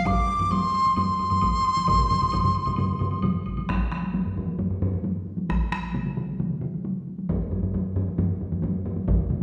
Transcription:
0.05 D6, taiko, taiko low-mid, taiko high, high woodblock
0.28 high woodblock
0.39 taiko low-mid, taiko high, high woodblock
0.51 C6, taiko low-mid, taiko high, high woodblock
0.74 high woodblock
0.85 taiko high, high woodblock
0.96 C6, taiko low-mid, taiko high, high woodblock
1.19 taiko low-mid, high woodblock
1.30 taiko low-mid, taiko high, high woodblock
1.41 taiko, taiko low-mid, taiko high, high woodblock
1.64 high woodblock
1.76 taiko high, high woodblock
1.87 taiko, taiko low-mid, taiko mid, taiko high, high woodblock
1.99 taiko low-mid, taiko mid
2.10 taiko low-mid, taiko mid, taiko high, high woodblock
2.21 taiko low-mid, taiko mid, taiko high, high woodblock
2.32 taiko, taiko low-mid, taiko mid, taiko high, high woodblock
2.44 taiko low-mid, taiko mid
2.54 high woodblock
2.66 taiko low-mid, taiko mid, taiko high, high woodblock
2.76 taiko low-mid, taiko mid, taiko high, high woodblock
2.99 taiko low-mid, taiko mid, high woodblock
3.11 taiko high, high woodblock
3.22 taiko low-mid, taiko mid, taiko high, high woodblock
3.46 taiko, high woodblock
3.57 taiko high, high woodblock
3.69 taiko rim, taiko, taiko high
3.92 taiko rim, taiko high
4.03 taiko high
4.14 taiko low-mid, taiko high
4.26 taiko low-mid
4.36 taiko low-mid, taiko high
4.48 taiko high
4.59 taiko low-mid, taiko high
4.71 taiko low-mid
4.82 taiko low-mid, taiko high
4.94 taiko high
5.04 taiko high
5.27 taiko high
5.38 taiko high
5.49 taiko rim, taiko, taiko high
5.72 taiko rim, taiko high
5.84 taiko high
5.95 taiko mid, taiko high
6.06 taiko mid
6.17 taiko mid, taiko high
6.28 taiko high
6.39 taiko mid, taiko high
6.50 taiko mid
6.61 taiko mid, taiko high
6.74 taiko high
6.85 taiko high
7.07 taiko high
7.18 taiko high
7.29 taiko, taiko low-mid, taiko high
7.51 taiko low-mid, taiko high
7.63 taiko low-mid, taiko high
7.74 taiko low-mid, taiko high
7.96 taiko low-mid, taiko high
8.08 taiko high
8.18 taiko low-mid, taiko high
8.41 taiko low-mid, taiko high
8.52 taiko low-mid, taiko high
8.63 taiko low-mid, taiko high
8.85 taiko low-mid, taiko high
8.96 taiko high
9.08 taiko, taiko low-mid, taiko mid, taiko high
9.30 taiko low-mid, taiko mid, taiko high

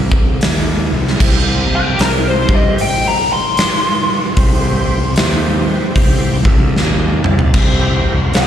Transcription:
0.12 C2, kick
0.41 D#2, snare, open hi-hat
0.92 C2
1.08 snare
1.20 C2 C4 E4 G4 C5, kick, crash
1.70 C2
1.75 G4
1.99 C2 C4 E4 G4 A#4 C5, snare, open hi-hat
2.28 C5
2.49 G2, kick
2.55 D#5
2.78 G5, open hi-hat
3.08 A#5
3.33 C6
3.57 snare, open hi-hat
4.37 C2 C4 E4 G4 C5, kick, open hi-hat
4.87 C2
5.16 D#2 C4 E4 G4 C5, snare, open hi-hat
5.67 muted fingered electric bass stroke
5.96 C2, kick, open hi-hat
6.45 C2 E5, kick
6.75 D#2 G5, snare
7.24 C2 A5, mid tom
7.39 floor tom
7.54 C2 C4 E4 G4 C5, kick, crash
8.04 C2
8.34 C2 C4 E4 G4 C5 D#5 G5, snare, open hi-hat

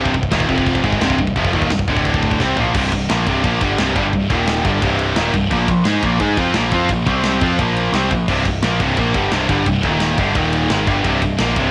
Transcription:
Already playing: C1 C2 G2 C3
0.06 kick
0.14 C1 C2 G2, kick
0.23 kick
0.31 D#1 D#2 A#2 D#3, kick, snare, crash
0.40 kick
0.48 F1 F2 C3 F3, kick
0.58 kick
0.66 kick, crash
0.75 kick
0.83 G#1 G#2 D#3 G#3, kick
0.92 kick
1.01 C1 C2 G2 C3, kick, snare, crash
1.10 kick
1.18 C1 C2 G2, kick
1.27 kick
1.36 F1 F2 C3 F3, kick, crash
1.45 kick
1.53 D#1 D#2 A#2 D#3, kick
1.62 kick
1.70 C1 C2 G2, kick, snare, crash
1.79 kick
1.87 D1 D2 A2 D3, kick
1.97 kick
2.05 kick, crash
2.14 kick
2.23 kick
2.31 kick
2.39 C2 C3 G3 C4, kick, snare
2.56 A#1 A#2 F3 A#3, floor tom
2.73 C1 C2 G2 C3, kick, crash
2.92 C1 C2 G2, kick, ride
3.09 A#1 A#2 F3 A#3, snare, ride
3.26 C1 C2 G2 C3, kick, ride
3.43 A#1 A#2 F3 A#3, kick, ride
3.60 G1 G2 D3 G3, kick, ride
3.77 C1 C2 G2 C3, snare, ride
3.95 G1 G2 D3 G3, kick, ride
4.13 C1 C2 G2, kick, ride
4.30 D#1 D#2 A#2 D#3, kick, ride
4.47 snare, ride
4.64 G1 G2 D3 G3, kick, ride
4.81 C1 C2 G2 C3, kick, ride
4.99 ride
5.16 D#1 D#2 A#2 D#3, snare, ride
5.33 C1 C2 G2, kick, ride
5.50 A#1 A#2 F3 A#3, kick, ride
5.68 A#1 A#2 F3, kick, ride
5.84 G#2 G#3 D#4 G#4, snare, ride
6.02 A#1 A#2 F3 A#3, kick, ride
6.19 G#2 G#3 D#4 G#4, kick, ride
6.37 F2 F3 C4 F4, kick, ride
6.54 A#1 A#2 F3 A#3, snare, ride
6.70 F2 F3 C4 F4, kick, ride
6.89 A#1 A#2 F3, kick, ride
7.05 C2 C3 G3 C4, kick, ride
7.24 snare, ride
7.41 F2 F3 C4 F4, kick, ride
7.58 A#1 A#2 F3 A#3, kick, ride
7.76 ride
7.92 C2 C3 G3 C4, snare, ride
8.11 A#1 A#2 F3, kick, ride
8.28 C1 C2 G2 C3, kick, crash
8.45 C1 C2 G2, kick, ride
8.62 A#1 A#2 F3 A#3, snare, ride
8.80 C1 C2 G2 C3, kick, ride
8.97 A#1 A#2 F3 A#3, kick, ride
9.14 G1 G2 D3 G3, kick, ride
9.31 C1 C2 G2 C3, snare, ride
9.49 G1 G2 D3 G3, kick, ride
9.66 C1 C2 G2, kick, ride
9.83 D#1 D#2 A#2 D#3, kick, ride
10.00 snare, ride
10.18 G1 G2 D3 G3, kick, ride
10.35 D#1 D#2 A#2 D#3, kick, ride
10.53 ride
10.69 G#1 G#2 D#3 G#3, snare, ride
10.87 G1 G2 D3 G3, kick, ride
11.03 C1 C2 G2 C3, kick, ride
11.21 C1 C2 G2, kick, ride
11.38 A#1 A#2 F3 A#3, snare, ride
11.56 C1 C2 G2 C3, kick, ride

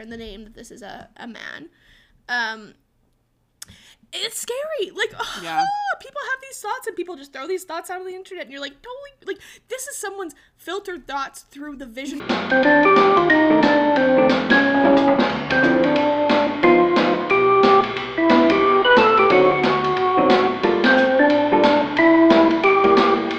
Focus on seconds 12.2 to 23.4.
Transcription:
12.29 F#2, snare, hi-hat pedal, ride
12.50 C4, ride
12.62 F2 D4, ride
12.83 G4, ride
12.96 snare, hi-hat pedal, ride
13.16 D#2 F4, ride
13.29 C2 D#4, ride
13.50 D#3 A3 D4
13.62 D4, snare, hi-hat pedal, ride
13.95 F2 C4, ride
14.17 D#3 A3 D4
14.29 snare, hi-hat pedal, ride
14.50 C#4, snare, ride
14.62 A1
14.74 mid tom
14.84 G3 C#4 E4, mid tom
14.96 floor tom, hi-hat pedal
15.07 floor tom
15.16 A1, snare
15.29 D2, kick, crash
15.50 C4, kick, ride
15.63 D3 F3 C4 E4, hi-hat pedal
15.74 E2
15.83 D#2 D4, ride
15.96 A1, ride
16.29 snare, hi-hat pedal, ride
16.63 G1 F3 B3 D#4 F4, ride
16.96 F3 B3 D#4, snare, hi-hat pedal, ride
17.17 G1
17.29 B1 G4, ride
17.63 A#1, snare, hi-hat pedal, ride
17.83 ride
17.96 C2, ride
18.18 E4
18.29 E3 B3 D4, snare, hi-hat pedal, ride
18.50 G4, kick, ride
18.62 G1
18.85 B4
18.96 A2 A4, snare, hi-hat pedal, ride
19.17 G4, ride
19.30 D2 D3 F#3 C4 D#4 F#4, ride
19.52 F#4
19.63 snare, hi-hat pedal, ride
19.84 ride
19.97 A1, ride
20.17 D3 F#3 C4 D#4
20.30 snare, hi-hat pedal, ride
20.63 G1 G3 A#3 F4 A4, ride
20.84 C4, snare, ride
20.97 hi-hat pedal
21.19 D4
21.30 A#1, ride
21.52 G3 A#3 F4 A4
21.63 snare, hi-hat pedal, ride
21.84 C#2
21.96 C2 E4, ride
22.30 G3 A#3 E4, snare, hi-hat pedal, ride
22.51 ride
22.63 G1 G4, ride
22.84 G3 A#3 E4, kick, ride
22.97 snare, hi-hat pedal, ride
23.30 F1, ride

